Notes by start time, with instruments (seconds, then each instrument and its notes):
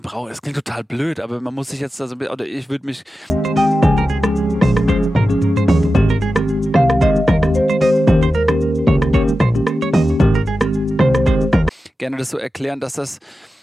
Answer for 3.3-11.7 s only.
Already playing: tine electric piano D#3 G#3 C4 G4, ambient pad D#3 G#3 C4 G4, marimba D#5
3.30 shaker
3.44 clean electric guitar C5, high conga, shaker
3.56 tine electric piano D#3 G#3 C4 G4, clean electric guitar D#5, marimba G5, open hi-hat, low conga, shaker
3.71 shaker
3.82 log drum bass C#2, tine electric piano F3 G#3 C#4 G#4, ambient pad F3 C#4 G#4, marimba G#5, kick, low conga, shaker
3.97 clean electric guitar A#4, shaker
4.09 clean electric guitar G#4, high conga, shaker
4.23 tine electric piano F3 G#3 C#4 G#4, cross-stick, high conga, shaker
4.36 shaker
4.50 shaker
4.61 log drum bass A#1, tine electric piano F3 G#3 C#4 G#4, clean electric guitar C5, kick, cross-stick, open hi-hat, high conga
4.77 cross-stick, shaker
4.88 tine electric piano F3 G#3 C#4 G#4, clean electric guitar C5, kick, high tom, low conga, shaker
5.03 high conga, shaker
5.15 log drum bass G#1, clean electric guitar A#4, mid tom, high conga
5.29 tine electric piano F3 G#3 C#4 G#4, high conga, shaker
5.42 mid tom, shaker
5.56 clean electric guitar C5, mid tom, high conga, shaker
5.68 log drum bass D#2, tine electric piano F3 G#3 C#4 G#4, clean electric guitar C#5, floor tom, open hi-hat, low conga
5.83 floor tom, shaker
5.95 log drum bass G#1, tine electric piano D#3 G#3 C4 G4, kick, low conga, shaker
6.09 clean electric guitar A#4, shaker
6.21 clean electric guitar G#4, high conga, shaker
6.36 tine electric piano D#3 G#3 C4 G4, cross-stick, high conga, shaker
6.48 shaker
6.63 shaker
6.74 log drum bass C2, tine electric piano D#3 G#3 C4 G4, clean electric guitar C5, marimba F5, cross-stick, high conga
6.90 cross-stick, shaker
7.01 tine electric piano D#3 G#3 C4 G4, clean electric guitar C5, marimba D#5, kick, shaker
7.16 high conga, shaker
7.28 log drum bass D#2, clean electric guitar A#4, kick, cross-stick, high conga, shaker
7.42 tine electric piano D#3 G#3 C4 G4, cross-stick, high conga, shaker
7.55 marimba C5, shaker
7.69 clean electric guitar C5, high conga, shaker
7.81 tine electric piano D#3 G#3 C4 G4, marimba C5, clean electric guitar D#5, open hi-hat, low conga, shaker
7.95 shaker
8.07 log drum bass D#2, tine electric piano D#3 A#3 C#4 G4, kick, low conga, shaker
8.22 clean electric guitar C5, shaker
8.34 clean electric guitar A#4, marimba A#4, high conga, shaker
8.48 tine electric piano D#3 A#3 C#4 G4, cross-stick, high conga, shaker
8.61 shaker
8.75 shaker
8.87 log drum bass C#2, tine electric piano D#3 A#3 C#4 G4, clean electric guitar C#5, kick, high conga
9.02 cross-stick, shaker
9.13 tine electric piano D#3 A#3 C#4 G4, clean electric guitar C#5, kick, shaker
9.28 high conga, shaker
9.40 log drum bass A#1, clean electric guitar C5, cross-stick, high conga, shaker
9.55 tine electric piano D#3 A#3 C#4 G4, high conga, shaker
9.67 cross-stick, shaker
9.82 clean electric guitar C#5, high conga, shaker
9.93 log drum bass D#2, tine electric piano D#3 A#3 C#4 G4, clean electric guitar D#5, open hi-hat, low conga, shaker
10.08 shaker
10.20 log drum bass G#1, tine electric piano D#3 G#3 C4 G4, kick, low conga, shaker
10.35 clean electric guitar A#4, shaker
10.46 clean electric guitar G#4, high conga, shaker
10.61 tine electric piano D#3 G#3 C4 G4, cross-stick, high conga, shaker
10.74 shaker
10.88 shaker
10.99 log drum bass C2, tine electric piano D#3 G#3 C4 G4, clean electric guitar C5, marimba C5, cross-stick, high conga
11.14 cross-stick, shaker
11.26 tine electric piano D#3 G#3 C4 G4, clean electric guitar C5, kick, shaker
11.41 high conga, shaker
11.53 log drum bass D#2, clean electric guitar A#4, kick, cross-stick, high conga, shaker